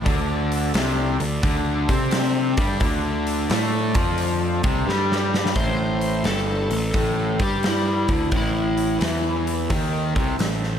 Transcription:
0.04 D2 D3 A3 D4 A4 D5, kick, open hi-hat
0.52 open hi-hat
0.74 C2 C3, snare, open hi-hat
1.20 D2 D3, open hi-hat
1.43 D2 D3, kick, open hi-hat
1.89 C3 C4, kick, open hi-hat
2.11 snare, open hi-hat
2.57 G2 G3, kick, open hi-hat
2.79 D2 D3 A3 D4 A4 D5, kick, open hi-hat
3.27 open hi-hat
3.50 A2 A3, snare, open hi-hat
3.94 F2 F3, kick, open hi-hat
4.18 open hi-hat
4.63 C2 C3, kick, open hi-hat
4.87 G2 G3, snare
5.12 snare
5.34 snare
5.46 snare
5.55 A1 A2 C4 E4 A4 C5, kick, open hi-hat
6.01 open hi-hat
6.24 G1 G2 A4, snare, open hi-hat
6.70 A1 A2, open hi-hat
6.94 A1 A2, kick, open hi-hat
7.39 G2 G3 G4, kick, open hi-hat
7.63 snare, open hi-hat
7.67 E4
8.08 D2 D3, kick, open hi-hat
8.32 A1 A2 C4 A4 E5, kick, open hi-hat
8.37 E4
8.77 open hi-hat
9.00 E2 E3, snare, open hi-hat
9.47 open hi-hat
9.70 D#2 D#3, kick, open hi-hat
10.16 C2 C3, kick, open hi-hat
10.39 A1 A2, snare, open hi-hat
10.63 snare

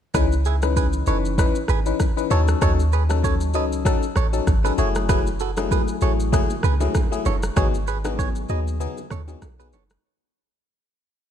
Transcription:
0.14 C#2 E3 C#4 D#4 G#4 B4, kick, cross-stick, shaker
0.32 shaker
0.45 E4 G#4, shaker
0.62 E3 C#4 D#4 B4, cross-stick, shaker
0.76 G#4 B4, kick, shaker
0.93 shaker
1.06 F#1 E3 C#4 D#4 A4 B4 C#5, shaker
1.25 shaker
1.38 E3 C#4 D#4 B4, kick, cross-stick, shaker
1.55 shaker
1.68 G#1 G#4 B4, cross-stick, shaker
1.86 E3 C#4 D#4 B4, shaker
2.00 kick, cross-stick, shaker
2.17 E3 C#4 D#4 B4, shaker
2.30 D#2 F#3 C#4 D#4 A4 C#5, shaker
2.48 cross-stick, shaker
2.61 D#2 F#3 C#4 D#4 A4 C#5, kick, cross-stick, shaker
2.80 shaker
2.93 G#4 B4, shaker
3.09 F#3 C#4 D#4 A4, cross-stick, shaker
3.24 A4 C#5, kick, shaker
3.40 shaker
3.54 C#2 F#3 C#4 D#4 A4 B4 D#5, shaker
3.72 shaker
3.85 F#3 C#4 D#4 A4, kick, cross-stick, shaker
4.03 shaker
4.16 A1 A4 C#5, cross-stick, shaker
4.33 F#3 C#4 D#4 A4, shaker
4.47 G#1, kick, cross-stick, shaker
4.64 F#3 C#4 D#4 G#4 A4 B4, shaker
4.78 F#1 F#3 A3 E4 G#4 A4 C#5, shaker
4.95 cross-stick, shaker
5.09 F#3 A3 E4 G#4 B4, kick, cross-stick, low conga, shaker
5.27 shaker
5.40 F#4 A4, shaker
5.57 F#3 A3 E4 G#4, cross-stick, low bongo, shaker
5.71 G#4 B4, kick, high bongo, shaker
5.88 shaker
6.01 A1 F#3 A3 E4 G#4 A4 C#5, shaker
6.20 shaker
6.32 F#3 A3 E4 G#4, kick, cross-stick, low conga, shaker
6.50 high bongo, shaker
6.63 C#2 G#4 B4, cross-stick, low conga, shaker
6.80 F#3 A3 E4 G#4, low bongo, shaker
6.95 kick, cross-stick, high bongo, shaker
7.11 F#3 A3 E4 G#4, shaker
7.25 F#1 A4 C#5, low bongo, shaker
7.43 cross-stick, shaker
7.56 G#1 F#3 B3 D#4 G#4 C#5, kick, cross-stick, low conga, shaker
7.74 shaker
7.87 G#4 B4, shaker
8.04 F#3 B3 D#4 G#4, cross-stick, low bongo, shaker
8.19 G#4 C#5, kick, high bongo, shaker
8.35 shaker
8.49 D#2 F#3 B3 D#4 G#4 B4 D#5, shaker
8.67 shaker
8.80 F#3 B3 D#4 G#4, low conga, shaker
8.97 high bongo, shaker
9.11 D#2 A4 C#5, cross-stick, low conga, shaker
9.28 F#3 B3 D#4 G#4, low bongo, shaker
9.42 B1, cross-stick, high bongo, shaker
9.59 F#3 B3 D#4 G#4 B4, shaker
9.73 F#1 A4 C#5, low bongo, shaker
9.90 cross-stick, shaker

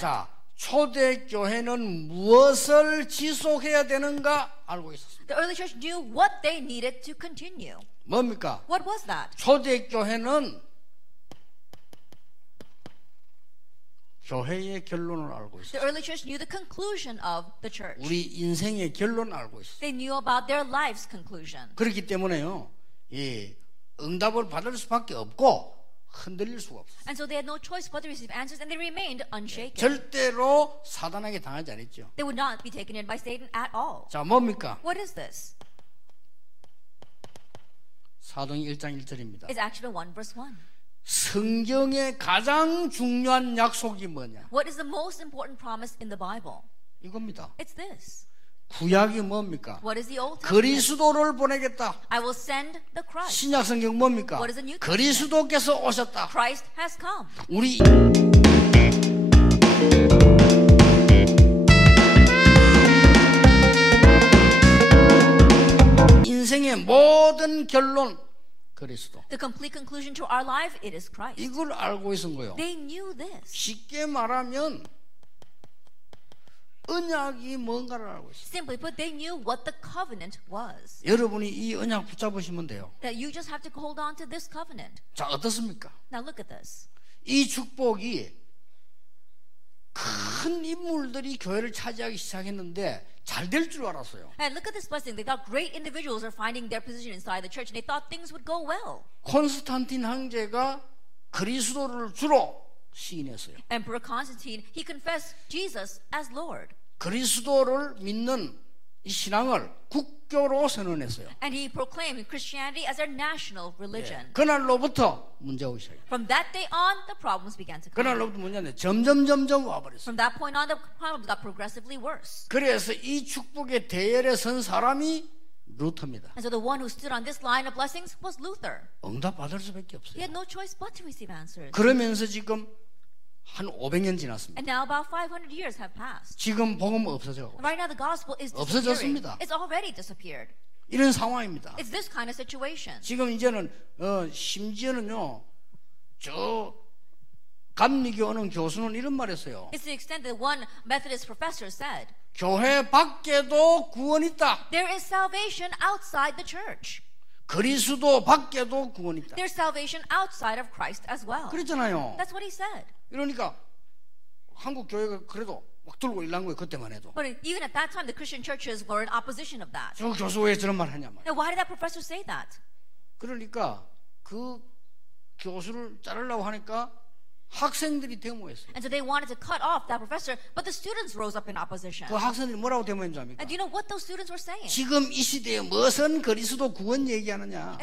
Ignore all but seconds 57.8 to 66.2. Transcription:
Already playing: G4 D#5
57.85 A#1 F3 A#3 C4 G#4, kick, closed hi-hat
57.93 D4
58.15 closed hi-hat
58.33 muted slap bass stroke, kick, closed hi-hat
58.44 D2, snare, closed hi-hat
58.73 A#2, kick, snare, closed hi-hat
58.92 closed hi-hat
59.03 closed hi-hat
59.32 A#1, kick, closed hi-hat
59.51 closed hi-hat
59.62 snare, closed hi-hat
59.81 D4 A#4
59.91 D2 C5, closed hi-hat
60.10 F#1 F4 D5, closed hi-hat
60.20 G1 F3 B3 E4 A4, kick, closed hi-hat
60.39 snare
60.50 closed hi-hat
60.69 muted slap bass stroke, kick, closed hi-hat
60.79 G1, snare, closed hi-hat
61.08 G2, kick, closed hi-hat
61.27 closed hi-hat
61.38 kick, closed hi-hat
61.68 G1 E5, closed hi-hat
61.86 kick, closed hi-hat
61.97 muted slap bass stroke, snare, closed hi-hat
62.16 B1, kick
62.27 C5, closed hi-hat
62.45 B1, closed hi-hat
62.55 C2 E3 C4 C#4 A#4, kick, closed hi-hat, crash
62.74 muted clean electric guitar stroke, snare, closed hi-hat
62.85 A#3 A#4, closed hi-hat
63.04 A#1 C#4 E4 A#4 C5, kick, closed hi-hat
63.15 muted clean electric guitar stroke, snare, closed hi-hat
63.34 closed hi-hat
63.44 C2 C4 A#4, kick, closed hi-hat
63.63 C4, closed hi-hat
63.73 A#4, closed hi-hat
63.92 A#3, muted slap bass stroke, closed hi-hat
64.03 A#1 C#4 E4 A#4 C5, muted clean electric guitar stroke, kick, closed hi-hat
64.21 A#3, closed hi-hat
64.32 A#1 G3, snare, closed hi-hat
64.51 muted clean electric guitar stroke, closed hi-hat
64.62 B1 C#5, open hi-hat
64.80 A#3, closed hi-hat
64.91 C2 E3 C4 C#4 E4 A#4 C5, kick, closed hi-hat
65.10 muted clean electric guitar stroke, snare, closed hi-hat
65.20 A#3, closed hi-hat
65.39 A#1, kick, closed hi-hat
65.50 muted clean electric guitar stroke, snare, closed hi-hat
65.69 muted slap bass stroke, closed hi-hat
65.79 G1 C4, kick, closed hi-hat
65.98 C4 C#4 E4 A#4 C5, closed hi-hat
66.09 C2 A#3, kick, closed hi-hat

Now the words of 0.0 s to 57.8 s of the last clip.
자, 초대교회는 무엇을 지속해야 되는가 알고 있었습니다. The early church knew what they needed to continue. 뭡니까? What was that? 초대교회는 교회의 결론을 알고 The 있어요. early church knew the conclusion of the church. 우리 인생의 결론을 알고 있어요. They knew about their life's conclusion. 그렇기 때문에요. 이 응답을 받을 수밖에 없고 흔들릴 수가 없어요. And so they had no choice but to receive answers and they remained unshaken. 절대로 사단에게 당하지 않았죠. They would not be taken in by Satan at all. 자, 뭡니까? What is this? 사도행 1장 1절입니다. It's chapter 1 verse 1. 성경의 가장 중요한 약속이 뭐냐? What is the most important promise in the Bible? 이겁니다. It's this. 구약이 뭡니까? 그리스도를 보내겠다. 신약 성경 뭡니까? 그리스도께서 오셨다. 우리